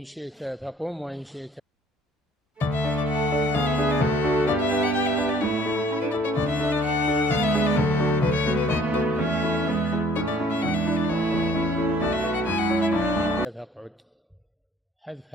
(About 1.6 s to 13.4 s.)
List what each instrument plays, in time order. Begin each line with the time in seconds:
2.60 grand piano D2, cello A3, viola A4, violin D5
2.73 violin E5
2.84 grand piano D4 A4 D5
2.97 violin D5
3.09 violin F#5
3.32 grand piano D4 A4 D5
3.54 grand piano D2, cello B3, viola G#4, violin F5
3.66 violin E5
3.78 grand piano D4 G#4 B4
3.91 violin D5
4.01 grand piano D2, cello A3, viola F#4, violin A4
4.24 grand piano D4 F#4 A4
4.47 grand piano G2, cello B3, viola G4, violin D5
4.60 violin E5
4.71 grand piano D4 G4 B4
4.83 violin F#5
4.94 violin G5
5.06 violin E5
5.18 grand piano D4 G4 B4
5.29 violin D5
5.41 grand piano A2, cello A3, viola E4, violin C#5
5.66 grand piano A3 E4 A4
5.90 cello C#4
6.01 cello D4, violin B4
6.11 grand piano A3 E4 A4, violin D5
6.24 cello C#4, violin C#5
6.36 grand piano D2, viola D4, violin D5
6.48 violin E5
6.60 grand piano A3 D4 A4
6.72 violin D5
6.84 violin F#5
7.07 grand piano A3 D4 A4
7.30 grand piano D2, cello G#3, viola B3, violin F5
7.43 violin E5
7.54 grand piano B3 D4 G#4
7.66 violin D5
7.77 grand piano D2, cello F#3, viola A3, violin A4
8.00 grand piano A3 D4 F#4
8.22 grand piano D2, cello F#3, viola A3, violin B4
8.34 violin C#5
8.46 cello G#3, grand piano A3 B3 F#4
8.57 violin B4
8.68 grand piano D#2, cello A3, viola B3, violin D#5
8.93 grand piano A3 B3 F#4, violin B4
9.18 grand piano E2, cello A3, viola C#4, violin E5
9.43 grand piano A3 C#4 E4
9.67 grand piano E2, cello G#3, viola B3
9.92 grand piano G#3 B3 E4
10.16 grand piano A2, cello A3, viola C#4, violin C#5
10.27 violin D5
10.40 grand piano C#4 E4
10.50 violin E5
10.62 grand piano E2, cello G#3, viola D4, violin F#5
10.74 violin E5
10.86 grand piano D4 E4
10.97 violin D5
11.09 grand piano A1, cello A3, viola E4, violin C#5
11.32 grand piano E2
11.54 cello A3, grand piano C#4 E4, viola E4
11.78 grand piano A3, cello C#4
12.01 grand piano B1, cello A3, viola F#4, violin D5
12.13 violin E5
12.24 grand piano F#4 B4
12.34 violin F#5
12.46 grand piano F#2, cello G#3, viola E4, violin G#5
12.58 violin F#5
12.70 grand piano E4 C#5
12.82 violin E5
12.92 grand piano B1, cello F#3, viola D4, violin D5
13.15 grand piano F#2, cello A3
13.38 cello B3, viola D4, grand piano F#4 B4